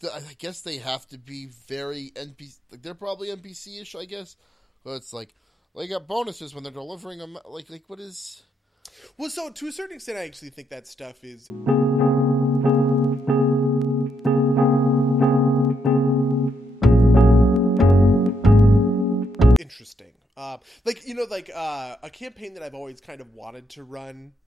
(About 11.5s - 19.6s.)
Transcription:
11.50 11.63 A#2 medium
11.50 11.63 G#3 medium
11.50 11.63 A#3 medium
11.50 11.63 D#4 medium
11.50 11.63 F#4 medium
11.66 11.97 C#3 medium
11.66 11.97 A#3 medium
11.66 11.98 C4 medium
11.66 11.98 G#4 loud
11.98 12.59 C#3 medium
11.98 12.60 A#3 medium
11.98 12.60 C4 medium
11.98 12.61 G#4 medium
12.63 13.11 C#3 medium
12.63 13.11 A#3 medium
12.63 13.12 C4 medium
12.63 13.12 G#4 loud
13.27 14.04 C#3 medium
13.27 14.05 A#3 medium
13.27 14.05 C4 medium
13.27 14.06 G#4 loud
14.24 14.55 C#3 medium
14.24 14.55 A#3 medium
14.24 14.56 C4 medium
14.24 14.56 G#4 loud
14.56 15.17 C#3 medium
14.56 15.18 A#3 medium
14.56 15.18 C4 medium
14.56 15.19 G#4 medium
15.20 15.68 C#3 medium
15.20 15.69 A#3 medium
15.20 15.69 C4 medium
15.20 15.70 G#4 loud
15.84 16.46 C#3 medium
15.84 16.46 A#3 medium
15.84 16.47 C4 medium
15.84 16.47 G#4 loud
16.82 17.39 A#1 loud
16.82 17.13 F#3 medium
16.82 17.13 A#3 medium
16.82 17.14 C#4 medium
16.82 17.14 G#4 loud
17.14 17.75 F#3 medium
17.14 17.76 A#3 medium
17.14 17.76 C#4 medium
17.14 17.77 G#4 loud
17.79 18.08 F#1 medium
17.79 18.27 F#3 loud
17.79 18.27 A#3 medium
17.79 18.28 C#4 medium
17.79 18.28 G#4 loud
18.44 18.73 G#1 medium
18.44 19.21 F#3 medium
18.44 19.21 A#3 medium
18.44 19.21 C#4 medium
18.44 19.22 G#4 loud
19.39 19.56 A#1 loud
19.39 19.56 F#3 medium
19.39 19.56 A#3 medium
19.39 19.56 C#4 medium
19.39 19.56 G#4 loud

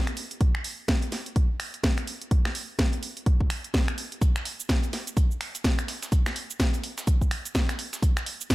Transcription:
0.07 finger snap medium
0.07 closed hi-hat medium
0.17 open hi-hat loud
0.31 closed hi-hat medium
0.41 kick loud
0.41 closed hi-hat medium
0.55 finger snap medium
0.64 open hi-hat loud
0.88 kick loud
0.88 snare loud
0.88 closed hi-hat medium
1.02 closed hi-hat soft
1.12 snare soft
1.12 open hi-hat medium
1.26 closed hi-hat soft
1.36 kick loud
1.36 closed hi-hat medium
1.60 finger snap medium
1.60 open hi-hat loud
1.74 closed hi-hat soft
1.84 kick loud
1.84 snare loud
1.84 closed hi-hat medium
1.98 finger snap medium
1.98 closed hi-hat medium
2.07 open hi-hat loud
2.22 closed hi-hat medium
2.31 kick loud
2.31 closed hi-hat medium
2.45 finger snap medium
2.45 snare soft
2.55 open hi-hat loud
2.79 kick loud
2.79 snare loud
2.79 closed hi-hat medium
2.93 closed hi-hat soft
3.03 open hi-hat medium
3.17 closed hi-hat soft
3.26 kick loud
3.26 closed hi-hat medium
3.41 kick medium
3.50 finger snap medium
3.50 open hi-hat loud
3.64 closed hi-hat soft
3.74 kick loud
3.74 snare loud
3.74 closed hi-hat medium
3.88 finger snap medium
3.88 closed hi-hat medium
3.98 open hi-hat loud
4.12 closed hi-hat medium
4.22 kick loud
4.22 closed hi-hat medium
4.22 shaker medium
4.36 finger snap medium
4.36 snare soft
4.36 shaker soft
4.45 closed hi-hat medium
4.45 open hi-hat loud
4.60 shaker medium
4.69 kick loud
4.69 snare loud
4.69 closed hi-hat medium
4.69 shaker medium
4.83 closed hi-hat soft
4.83 shaker soft
4.93 snare soft
4.93 closed hi-hat medium
4.93 open hi-hat medium
5.07 closed hi-hat medium
5.07 shaker medium
5.17 kick loud
5.17 closed hi-hat medium
5.17 shaker medium
5.31 shaker soft
5.41 finger snap medium
5.41 closed hi-hat medium
5.41 open hi-hat loud
5.55 closed hi-hat soft
5.55 closed hi-hat medium
5.55 shaker medium
5.64 kick loud
5.64 snare loud
5.64 closed hi-hat medium
5.64 shaker medium
5.79 finger snap medium
5.79 closed hi-hat medium
5.79 shaker soft
5.88 snare soft
5.88 closed hi-hat medium
5.88 open hi-hat medium
6.03 snare soft
6.03 closed hi-hat medium
6.03 shaker medium
6.12 kick loud
6.12 closed hi-hat medium
6.12 shaker medium
6.26 finger snap medium
6.26 snare medium
6.26 snare soft
6.26 shaker soft
6.36 closed hi-hat medium
6.36 open hi-hat loud
6.50 shaker medium
6.60 kick loud
6.60 snare loud
6.60 closed hi-hat medium
6.60 shaker medium
6.74 closed hi-hat medium
6.74 shaker soft
6.84 closed hi-hat medium
6.84 open hi-hat medium
6.98 snare medium
6.98 closed hi-hat soft
6.98 shaker medium
7.07 kick loud
7.07 closed hi-hat medium
7.07 shaker medium
7.21 kick medium
7.21 shaker soft
7.31 finger snap medium
7.31 closed hi-hat medium
7.31 open hi-hat loud
7.45 closed hi-hat soft
7.45 shaker medium
7.55 kick loud
7.55 snare loud
7.55 closed hi-hat medium
7.55 shaker medium
7.69 finger snap medium
7.69 snare medium
7.69 closed hi-hat medium
7.69 shaker soft
7.79 closed hi-hat medium
7.79 open hi-hat medium
7.93 snare soft
7.93 closed hi-hat medium
7.93 shaker medium
8.03 kick loud
8.03 closed hi-hat medium
8.03 shaker medium
8.17 finger snap medium
8.17 snare soft
8.17 shaker soft
8.26 closed hi-hat medium
8.26 open hi-hat loud
8.41 shaker medium
8.50 kick loud
8.50 snare loud
8.50 closed hi-hat medium
8.50 shaker medium

